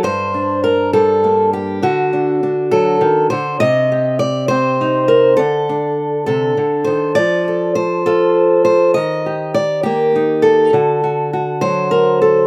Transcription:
0.03 G2 C5
0.34 D4
0.64 A#4
0.93 G3 A4
1.24 A#3
1.53 G4
1.82 D3 F#4
2.13 D4
2.43 D4
2.71 F#3 A4
3.01 D#3
3.30 D3 C5
3.60 C3 D#5
3.92 G4
4.19 D5
4.48 C4 C5
4.81 D#4
5.08 A#4
5.37 D3 A4
5.69 D4
6.26 C3 A4
6.57 D3
6.84 D#3 C5
7.15 F3 D5
7.48 A4
7.75 C5
8.06 F4 A4
8.65 C5
8.94 D#3 D#5
9.26 G4
9.54 D5
9.83 A#3 G4
10.16 D#4
10.42 A4
10.73 D3 F#4
11.04 F#4
11.33 F#4
11.61 F#3 C5
11.91 A#4
12.22 A4

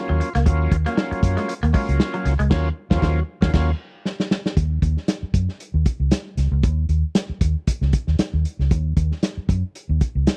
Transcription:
Already playing: F#3 A#3 C#4 F4
0.09 D#2 F#3
0.20 muted clean electric guitar stroke, closed hi-hat
0.35 C#2 A#3, snare, closed hi-hat
0.46 D#2 F#3 A#3 C#4 F4, kick, closed hi-hat
0.71 D#2, muted clean electric guitar stroke, kick, closed hi-hat
0.85 F#3 A#3 C#4 F4, snare, closed hi-hat
0.97 F#3, snare
1.11 muted clean electric guitar stroke, muted fingered electric bass stroke, closed hi-hat
1.23 F#2, kick, closed hi-hat
1.37 G#3, snare, closed hi-hat
1.48 muted clean electric guitar stroke, closed hi-hat
1.63 D#2 A#3, closed hi-hat
1.73 F#3 G#3 A#3 C#4 F4, kick, open hi-hat
1.89 C#2, closed hi-hat
2.00 snare
2.14 F#3, closed hi-hat
2.25 C#2, muted clean electric guitar stroke, snare, closed hi-hat
2.39 C#2 G#3, closed hi-hat
2.50 D#2 F#3 A#3 C#4 F4, kick, snare, crash
2.90 D#2 F3 A#3 C#4 F4, kick, snare
2.96 F#3
3.01 D#2 F3 A#3 C#4 F4, kick, snare
3.07 F#3
3.41 D#2 F#3 A#3 C#4 F4, kick, snare
3.52 D#2 F#3 A#3 C#4 F4, kick, snare, crash
4.05 snare
4.20 snare
4.31 snare
4.46 snare
4.57 D#2, kick, closed hi-hat
4.82 D#2, kick, closed hi-hat
4.97 snare
5.08 snare, closed hi-hat
5.23 muted fingered electric bass stroke
5.34 F#2, kick, closed hi-hat
5.49 snare
5.60 closed hi-hat
5.74 D#2
5.86 kick, closed hi-hat
6.00 C#2
6.11 snare, closed hi-hat
6.37 C#2, snare, closed hi-hat
6.52 C#2
6.63 D#2, kick, closed hi-hat
6.89 D#2, closed hi-hat
7.15 snare, closed hi-hat
7.29 muted fingered electric bass stroke
7.41 D#2, kick, closed hi-hat
7.67 kick, closed hi-hat
7.81 C#2, snare
7.93 kick, closed hi-hat
8.07 D#2, snare
8.19 muted fingered electric bass stroke, snare, closed hi-hat
8.33 D#2
8.45 closed hi-hat
8.59 C#2, snare
8.71 D#2, kick, closed hi-hat
8.97 D#2, kick, closed hi-hat
9.12 snare
9.23 snare, closed hi-hat
9.37 muted fingered electric bass stroke
9.49 F#2, kick, closed hi-hat
9.75 closed hi-hat
9.89 D#2
10.01 kick, closed hi-hat
10.15 C#2
10.27 snare, closed hi-hat

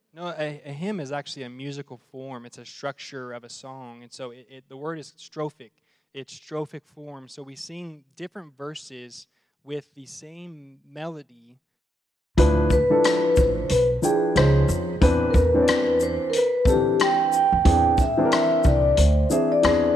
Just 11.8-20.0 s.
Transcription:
12.37 D2 F3 D4 E4 B4, kick, closed hi-hat
12.70 B4, kick, shaker
12.90 F3 D4 E4 A4
13.04 cross-stick, closed hi-hat
13.32 B4
13.37 A1 C5, kick, shaker
13.69 B1 B4, closed hi-hat
14.02 F3 D4 E4 G#4 G5, shaker
14.35 C#2 F3 C#4 D#4 C5, cross-stick, closed hi-hat
14.68 F2, shaker
15.01 E2 E3 C4 D4 B4, kick, closed hi-hat
15.30 E2 A#4, kick
15.35 B4, shaker
15.54 E3 C4 D4 C#5
15.62 D5
15.68 cross-stick, closed hi-hat
16.00 C5, shaker
16.30 A#4, closed hi-hat
16.37 B4
16.65 D3 C4 D4 A4, kick, shaker
16.69 E3 G4
16.99 G5, cross-stick, closed hi-hat
17.33 G5, shaker
17.52 F2
17.65 E2 E3 C4 D4 G#4, kick, closed hi-hat
17.98 E5, kick, shaker
18.17 E3 C4 D4 G#4
18.25 A#4
18.32 E5, cross-stick, closed hi-hat
18.64 C2 D5, kick, shaker
18.97 D2 C5, closed hi-hat
19.30 E3 C4 D4 G#4 E5, shaker
19.52 D5
19.63 E2 E3 C4 D4 G#4, cross-stick, closed hi-hat

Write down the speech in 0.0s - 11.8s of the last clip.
no a, a hymn is actually a musical form. It's a structure of a song and so it, it, the word is strophic. It's strophic form. So we sing different verses with the same melody